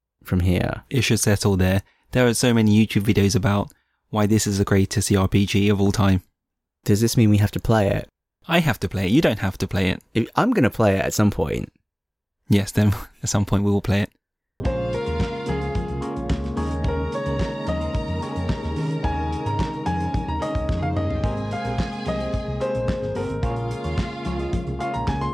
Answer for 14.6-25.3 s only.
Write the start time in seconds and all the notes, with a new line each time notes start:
Already playing: G#3 A#3
14.63 A#1 C#3 A#3 C#4 F4 G#4 A#4 C5 C#5 F5, kick, closed hi-hat, muted conga
14.78 muted clean electric guitar stroke
14.92 A#4, muted clean electric guitar stroke, closed hi-hat
15.04 D#2 C#4 G#4 A#4, closed hi-hat
15.20 kick, snare, clap, high conga
15.33 muted clean electric guitar stroke
15.46 C#2 C#4 G#4 A#4, closed hi-hat, muted conga, low conga
15.61 C#4 G#4 C5, closed hi-hat
15.75 kick, closed hi-hat, muted conga, low conga
15.88 C2, muted clean electric guitar stroke, closed hi-hat
16.01 A#3 C#4 F4 G#4 A#4 C#5, closed hi-hat, muted conga
16.16 A#1, muted clean electric guitar stroke, closed hi-hat
16.29 C#2, muted clean electric guitar stroke, kick, snare, clap, high conga
16.42 muted clean electric guitar stroke, snare, closed hi-hat
16.56 D#2 D#3 C#4 D#4 G#4 A#4 C#5 A#5, open hi-hat, high conga
16.70 muted clean electric guitar stroke, closed hi-hat
16.83 C#4 G#4 A#4, kick, closed hi-hat, muted conga
16.88 A#4
16.97 muted clean electric guitar stroke
17.11 C#5, muted clean electric guitar stroke, closed hi-hat
17.25 C#2 C#4 G#4 A#4, closed hi-hat
17.39 kick, snare, clap, high conga
17.53 muted clean electric guitar stroke
17.66 D#2 C#4 G#4 A#4 D#5, closed hi-hat, muted conga, low conga
17.80 C#4 G#4 C5, closed hi-hat
17.94 kick, closed hi-hat, muted conga
18.08 F2, muted clean electric guitar stroke, closed hi-hat
18.20 D#3 C#4 D#4 G4 G#4 A#4 C#5, closed hi-hat, muted conga
18.28 G#4
18.36 F2, muted clean electric guitar stroke, closed hi-hat
18.48 kick, snare, clap, high conga
18.63 D#2, muted clean electric guitar stroke, snare, closed hi-hat
18.76 C3 D#3 C#4 G#4 A#4, open hi-hat, high conga
18.91 muted clean electric guitar stroke, closed hi-hat
19.03 D#2 D#3 C#4 D#4 G#4 A#4 C#5 G#5, kick, closed hi-hat, muted conga
19.17 muted clean electric guitar stroke
19.31 muted clean electric guitar stroke, closed hi-hat
19.45 G#2 C#4 G#4 A#4 A#5, closed hi-hat
19.58 muted clean electric guitar stroke, kick, snare, clap, high conga
19.73 muted clean electric guitar stroke, closed hi-hat
19.86 F2 C#4 G#4 A#4 G#5, closed hi-hat, muted conga, low conga
19.99 C#4 G#4 C5, closed hi-hat
20.14 kick, closed hi-hat, muted conga, low conga
20.27 D#2 A#5, muted clean electric guitar stroke
20.40 D#3 C#4 D#4 G#4 A#4 C#5 D#5, closed hi-hat, muted conga
20.54 C#2, muted clean electric guitar stroke, kick, closed hi-hat
20.68 F2, muted clean electric guitar stroke, kick, snare, high conga
20.76 G#3 G#4
20.81 A#3 A#4 F5, muted clean electric guitar stroke, high tom
20.89 C4 C5
20.95 G1 C#4 G#4 A#4 C#5 D#5, mid tom, high conga
21.02 D#4 D#5
21.09 F4 F5, muted clean electric guitar stroke, floor tom
21.15 G4 G5
21.22 G#1 C3 G#3 A#3 C4 G4 G#4 A#4 C5 G#5, kick, closed hi-hat
21.36 muted clean electric guitar stroke, closed hi-hat
21.51 F5, muted clean electric guitar stroke, closed hi-hat
21.65 A#1 C4 G4 A#4, closed hi-hat
21.78 kick, snare, clap, high conga
21.92 muted clean electric guitar stroke, closed hi-hat
22.05 C2 C4 G4 A#4 D#5, closed hi-hat, muted conga, low conga
22.19 C4 G4 C5, closed hi-hat
22.33 kick, closed hi-hat, muted conga
22.46 C2, muted clean electric guitar stroke
22.60 G#3 C4 G4 G#4 A#4 C5, closed hi-hat, muted conga
22.74 A#1, muted clean electric guitar stroke, closed hi-hat
22.87 muted clean electric guitar stroke, kick, snare, clap, high conga
23.02 G#1, muted clean electric guitar stroke, snare
23.15 G1 C4 G4 A#4, open hi-hat, high conga
23.29 G#1, muted clean electric guitar stroke, closed hi-hat
23.42 A#1 C#3 A#3 F4 G#4 C5 C#5 F5, kick, closed hi-hat
23.50 C#5
23.56 muted clean electric guitar stroke, closed hi-hat
23.71 muted clean electric guitar stroke, closed hi-hat
23.84 D#2 F4 G#4 C#5, closed hi-hat
23.97 muted clean electric guitar stroke, kick, snare, clap, high conga
24.13 muted clean electric guitar stroke
24.25 C#2 F4 G#4 C#5, closed hi-hat, muted conga, low conga
24.39 F4 G#4 D#5, closed hi-hat
24.53 kick, closed hi-hat, muted conga, low conga
24.67 C2, muted clean electric guitar stroke, closed hi-hat
24.79 A#3 F4 G#4 C#5 F5, closed hi-hat, muted conga
24.83 G#4 C#5
24.93 A#1 A#5, muted clean electric guitar stroke, closed hi-hat
25.08 C#2 G#5, muted clean electric guitar stroke, kick, snare, clap, high conga
25.21 C6, muted clean electric guitar stroke, snare, closed hi-hat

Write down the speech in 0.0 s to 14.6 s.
from here? It should settle there. There are so many YouTube videos about why this is the greatest CRPG of all time. Does this mean we have to play it? I have to play it. You don't have to play it. If- I'm going to play it at some point. Yes, then at some point we will play it.